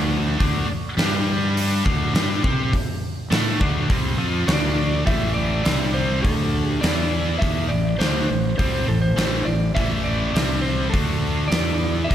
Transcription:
Already playing: D2 D3 A3 D4
0.39 D2 D3 A3 D4, kick, open hi-hat
0.69 muted distorted electric guitar stroke, muted fingered electric bass stroke
0.97 G2 G3 D4 G4, snare, open hi-hat
1.57 open hi-hat
1.85 D2 D3 A3 D4, kick
2.14 G2 G3 D4 G4, snare, open hi-hat
2.43 C3 C4 G4 C5, kick
2.73 muted fingered electric bass stroke, muted distorted electric guitar stroke, kick, open hi-hat
3.31 A2 A3 E4 A4, snare, open hi-hat
3.60 D2 D3 A3 D4, kick
3.89 C2 C3 G3 C4, kick, open hi-hat
4.18 F2 F3 C4 F4
4.47 D2 D3 A3 D4 D5, snare, open hi-hat
5.05 A1 A2 E3 A3 E5, kick, open hi-hat
5.34 D5
5.64 C2 C3 G3 C4, snare, open hi-hat
5.94 C5
6.22 D2 D3 A3 D4 A4, kick, open hi-hat
6.69 G4
6.81 E2 E3 B3 E4 D5, snare, open hi-hat
7.39 D#2 D#3 A#3 D#4 E5, kick, open hi-hat
7.69 A1 A2 E3 D5
7.99 D2 D3 A3 D4 C5, snare, open hi-hat
8.28 A1 A2 E3
8.58 C2 C3 G3 C4 C5, kick, open hi-hat
8.87 A1 A2 E3 A4
9.02 C5
9.17 A1 A2 E3 A3, snare, open hi-hat
9.45 A1 A2 E3 D5
9.75 A1 A2 E3 A3 E5, kick, open hi-hat
10.04 D5
10.34 C2 C3 G3 C4, snare, open hi-hat
10.62 C5
10.90 D3 A3 A4
10.94 D2 D4, kick, open hi-hat
11.48 E3 B3 E4 D5, open hi-hat
11.52 E2, snare
12.04 E5
12.08 D#2 D#3 A#3 D#4, kick, open hi-hat

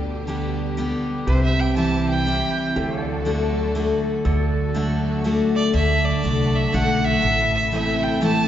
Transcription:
Already playing: D2 B2 D3 G3 D4 G4 B4 D5
0.27 D3 G3 B3 G4
0.77 D3 G3 B3 G4
1.27 C2 C3 E3 G3 E4 G4 B4 C5 E5
1.43 E5
1.48 C5
1.60 G5
1.76 E3 G3 C4 E4 A5
2.09 G5
2.26 E3 G3 C4 E4
2.76 D2 D3 F#3 A3 F#4 G4 A4 C5 E5
3.01 A4 D5 F#5
3.25 D3 A3 D4 F#4
3.75 D3 A3 D4 F#4
4.25 D2 D3 F#3 A3 F#4 A4 D5 F#5
4.75 D3 A3 D4 F#4
5.24 D3 A3 D4 F#4
5.55 D5
5.74 D2 D3 F#3 A3 F#4 A4 E5
6.04 D5
6.23 C2 D3 A3 D4 F#4
6.55 E5
6.72 B1 D3 A3 D4 F#4 F#5
7.05 E5
7.22 A1 A2 C3 E3 E4 A4
7.54 E5
7.72 E3 A3 C4 E4 E5
8.03 G5
8.21 E3 A3 C4 E4 A5

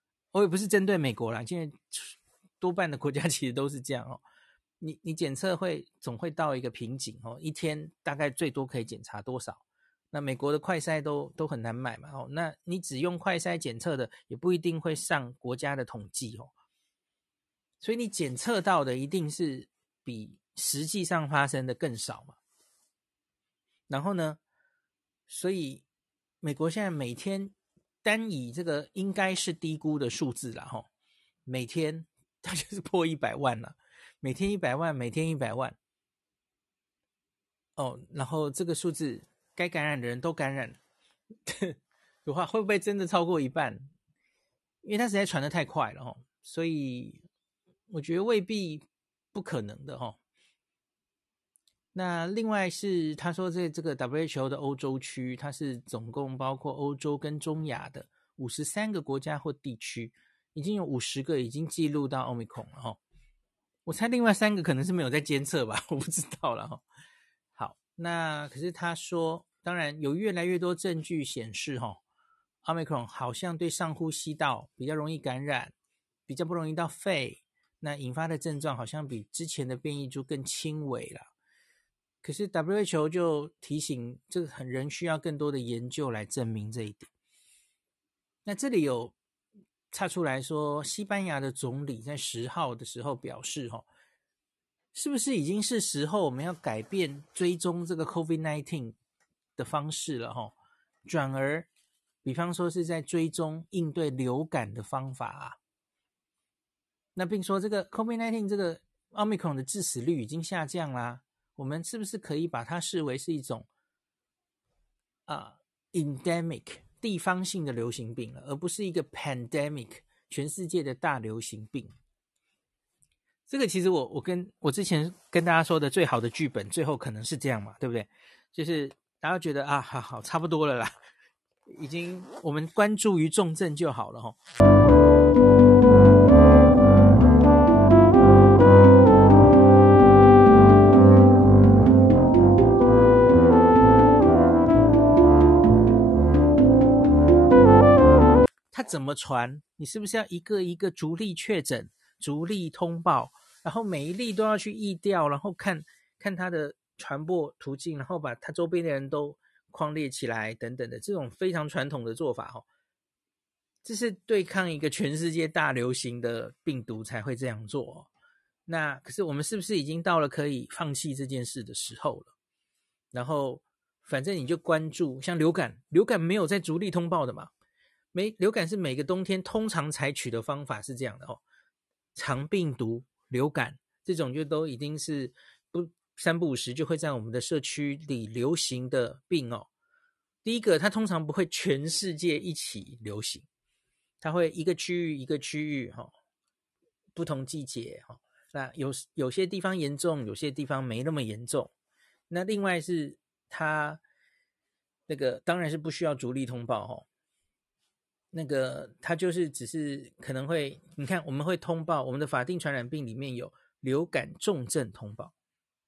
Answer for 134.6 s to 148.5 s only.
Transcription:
Already playing: G1 D5
134.65 D4
134.89 D2 D4 B4
135.35 G1 B3 B4
135.59 B3
135.82 G1 A3 B4
136.05 D4
136.28 D2 C4 D5
136.52 B3
136.74 G1 D5
136.97 A3
137.21 D2 B3
137.44 D4
137.67 G1 E4
137.91 E4 F4
138.12 G1 C4 G4
138.59 G2 D#4 B4
138.84 C4
139.06 G1 D#4 A4
139.29 D4 G4
139.53 G2 C4
139.99 G1 B3
140.23 B3
140.46 G1 A3
140.69 D4
140.93 G2 C4
141.17 B3
141.40 G1
141.64 A3
141.86 G2 C4
142.10 F1 D#4
142.34 G1 F4
142.58 A1 G4
142.81 A1 B3 B4
143.29 E2 C4
143.51 B3 A4
143.76 A1 C4
143.99 D4
144.21 E2 E4 G4
144.36 F4
144.53 E4
144.67 A1 D4 E4
144.90 D4 E4
145.17 D2 F4
145.41 F4
145.64 A1 A3
145.87 C4
146.11 D2
146.34 D4
146.58 A1 C4
146.81 D4
147.04 D2 D4
147.28 F4
147.51 G1 C4 B4
147.65 A4
147.82 D5
147.97 D2 D4 C5
148.19 B3 A4
148.35 B4

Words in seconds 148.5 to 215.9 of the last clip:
它怎么传？你是不是要一个一个逐例确诊、逐例通报，然后每一例都要去疫调，然后看看它的传播途径，然后把它周边的人都框列起来等等的这种非常传统的做法哦。这是对抗一个全世界大流行的病毒才会这样做。哦那可是我们是不是已经到了可以放弃这件事的时候了？然后反正你就关注，像流感，流感没有在逐例通报的嘛？没，流感是每个冬天通常采取的方法是这样的哦。肠病毒流感这种就都已经是不三不五时就会在我们的社区里流行的病哦。第一个，它通常不会全世界一起流行。它会一个区域一个区域哈，不同季节哈，那有有些地方严重，有些地方没那么严重。那另外是它那个当然是不需要逐例通报哈，那个它就是只是可能会，你看我们会通报我们的法定传染病里面有流感重症通报，